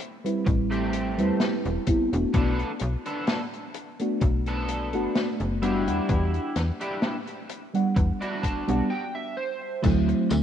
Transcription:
0.00 muted clean electric guitar stroke, closed hi-hat
0.25 fm electric piano G3 C4 E4 B4, closed hi-hat
0.46 fm bass A1, muted clean electric guitar stroke, kick, closed hi-hat
0.71 clean electric guitar A3 C4 G4, closed hi-hat
0.93 closed hi-hat
1.18 fm bass E2, fm electric piano G3 C4 E4 B4, closed hi-hat
1.40 snare, closed hi-hat
1.65 fm bass E1, closed hi-hat
1.87 fm electric piano G3 B3 C4 E4, kick, closed hi-hat
2.12 fm bass E1, fm electric piano A3 B3 D4 F#4, closed hi-hat
2.33 fm bass B1, clean electric guitar B3 D4 A4, kick, closed hi-hat
2.59 closed hi-hat
2.79 fm bass B1, closed hi-hat
3.06 clean electric guitar B3 D4 A4, closed hi-hat
3.27 snare, closed hi-hat
3.53 closed hi-hat
3.74 muted clean electric guitar stroke, closed hi-hat
3.99 fm electric piano A3 B3 D4 F#4, closed hi-hat
4.21 fm bass B1, muted clean electric guitar stroke, kick, closed hi-hat
4.46 clean electric guitar B3 D4 A4, closed hi-hat
4.68 closed hi-hat
4.93 fm bass F#1, fm electric piano A3 B3 D4 F#4, closed hi-hat
5.15 snare, closed hi-hat
5.40 fm bass F#1, closed hi-hat
5.62 fm electric piano G3 B3 D4 F#4, clean electric guitar D4 E4 G4, closed hi-hat
5.86 fm bass E2, fm electric piano G3 B3 D4 F#5, closed hi-hat
6.09 fm bass E2, kick, closed hi-hat
6.34 closed hi-hat
6.56 fm bass E2, snare, closed hi-hat
6.80 clean electric guitar D4 E4 G4, closed hi-hat
7.02 snare, closed hi-hat
7.27 closed hi-hat
7.49 muted clean electric guitar stroke, closed hi-hat
7.74 fm electric piano G3 B3 D4 F#5, closed hi-hat
7.96 fm bass E2, muted clean electric guitar stroke, kick, closed hi-hat
8.21 clean electric guitar D4 E4 F#4, closed hi-hat
8.43 clean electric guitar A5, kick, closed hi-hat
8.67 fm bass B1, fm electric piano G3 B3 D4 F#4, closed hi-hat
8.90 clean electric guitar G5
9.15 clean electric guitar E5
9.37 clean electric guitar C5
9.82 fm bass D2, fm electric piano F#3 A3 C4 E4, muted clean electric guitar stroke, kick, closed hi-hat, crash, tambourine
10.08 muted clean electric guitar stroke, closed hi-hat
10.30 fm bass D2, muted clean electric guitar stroke, closed hi-hat, tambourine

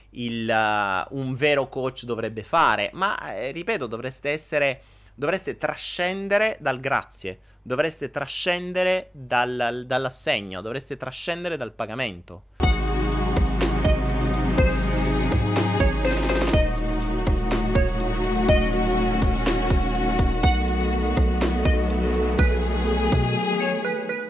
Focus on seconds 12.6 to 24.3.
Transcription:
Already playing: string section G#3 F#4
12.63 808-style bass G#1, string section C3 F#3 D#4, synth pluck F#5, kick, closed hi-hat
12.88 closed hi-hat
13.12 closed hi-hat
13.36 808-style bass G#1, kick, cross-stick, closed hi-hat
13.61 snare, closed hi-hat
13.85 808-style bass G#1, synth pluck D#5, kick, closed hi-hat
14.10 closed hi-hat
14.34 closed hi-hat
14.58 808-style bass G#1, string section G#4, synth pluck C5, kick, closed hi-hat
14.83 closed hi-hat
15.07 closed hi-hat
15.31 808-style bass G#2, kick, cross-stick, open hi-hat
15.56 snare, closed hi-hat
15.80 808-style bass G#1, synth pluck C#5, kick, closed hi-hat
16.05 synth pluck C5, snare, closed hi-hat
16.11 snare
16.17 snare
16.23 snare
16.29 synth pluck C5, snare, closed hi-hat
16.36 snare
16.42 snare
16.48 snare
16.53 808-style bass D#1, string section A2 D#3 F#3 F#4, synth pluck D#5, kick, closed hi-hat
16.78 closed hi-hat
17.02 closed hi-hat
17.26 808-style bass D#1, kick, cross-stick, closed hi-hat
17.51 snare, closed hi-hat
17.75 808-style bass D#1, synth pluck C#5, kick, closed hi-hat
18.00 closed hi-hat
18.24 closed hi-hat
18.48 808-style bass D#1, string section C#4, synth pluck D#5, kick, closed hi-hat
18.73 closed hi-hat
18.97 closed hi-hat
19.22 808-style bass D#1, kick, closed hi-hat
19.46 snare, closed hi-hat
19.70 808-style bass D#1, kick, closed hi-hat
19.95 closed hi-hat
20.19 808-style bass D#1, kick, closed hi-hat
20.43 808-style bass B1, string section F#3 A3 B3, synth pluck F#5, kick, closed hi-hat
20.68 closed hi-hat
20.92 closed hi-hat
21.17 808-style bass B1, kick, cross-stick, closed hi-hat
21.41 snare, closed hi-hat
21.65 808-style bass B1, synth pluck D#5, kick, closed hi-hat
21.90 closed hi-hat
22.14 closed hi-hat
22.39 808-style bass B1, string section G#4, synth pluck B4, kick, closed hi-hat
22.63 closed hi-hat
22.87 closed hi-hat
23.12 808-style bass B2, kick, cross-stick, open hi-hat
23.60 synth pluck C#5
23.85 synth pluck B4
24.09 synth pluck B4

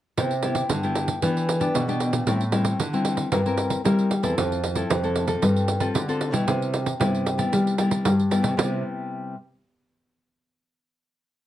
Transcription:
0.17 nylon-string guitar C3 B3 E4 G4, pandeiro
0.31 pandeiro
0.43 nylon-string guitar B3 E4 G4, pandeiro
0.55 pandeiro
0.69 nylon-string guitar G2 D3, pandeiro
0.83 nylon-string guitar B3 E4 G4, pandeiro
0.95 pandeiro
1.08 pandeiro
1.22 nylon-string guitar E3 B3 D4 G4, pandeiro
1.37 pandeiro
1.49 pandeiro
1.60 nylon-string guitar B3 D4 G4, pandeiro
1.74 nylon-string guitar B2, pandeiro
1.88 nylon-string guitar B3 D4 G4, pandeiro
2.00 pandeiro
2.13 nylon-string guitar A#2, pandeiro
2.26 nylon-string guitar A2 G3 C4 E4, pandeiro
2.41 pandeiro
2.52 nylon-string guitar G3 C4 E4, pandeiro
2.65 pandeiro
2.80 nylon-string guitar D3 E3, pandeiro
2.93 nylon-string guitar G3 C4 E4, pandeiro
3.05 pandeiro
3.17 pandeiro
3.32 nylon-string guitar G2 G3 C4 E4 A#4, pandeiro
3.46 nylon-string guitar C4 E4 A#4, pandeiro
3.57 pandeiro
3.70 pandeiro
3.84 nylon-string guitar G3 C4 E4 A#4, pandeiro
3.99 pandeiro
4.11 pandeiro
4.23 nylon-string guitar E2 C4 E4 A4, pandeiro
4.37 nylon-string guitar F2 F3, pandeiro
4.52 pandeiro
4.64 pandeiro
4.75 nylon-string guitar C4 E4 A4, pandeiro
4.90 nylon-string guitar F2 C3, pandeiro
5.03 nylon-string guitar C4 E4 A4, pandeiro
5.16 pandeiro
5.27 nylon-string guitar C4 F4 A4, pandeiro
5.42 nylon-string guitar G2 G3, pandeiro
5.56 pandeiro
5.68 pandeiro
5.80 nylon-string guitar C4 F4 A4, pandeiro
5.94 nylon-string guitar D3, pandeiro
6.08 nylon-string guitar C4 F4 A4, pandeiro
6.21 pandeiro
6.32 nylon-string guitar B2 G3 B3 E4, pandeiro
6.47 nylon-string guitar C3, pandeiro
6.62 pandeiro
6.74 pandeiro
6.86 pandeiro
7.00 nylon-string guitar G2 C3 G3 B3 E4, pandeiro
7.15 pandeiro
7.26 pandeiro
7.38 nylon-string guitar G3 B3 E4, pandeiro
7.52 nylon-string guitar C3 G3, pandeiro
7.67 pandeiro
7.78 nylon-string guitar G3 B3 E4, pandeiro
7.91 pandeiro
8.05 nylon-string guitar G2 G3, pandeiro
8.20 pandeiro
8.31 nylon-string guitar G3 B3 E4, pandeiro
8.42 nylon-string guitar C3, pandeiro
8.57 nylon-string guitar C3 G3 B3 E4, pandeiro

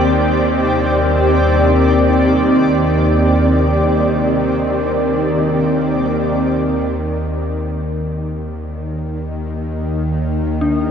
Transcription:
Already playing: synth drone D#2 D#3, ambient pad C4 G4 D5
7.01 synth drone D#2 D#3, ambient pad D#3
8.33 ambient pad A#4
10.26 ambient pad F5
10.61 synth bell D4

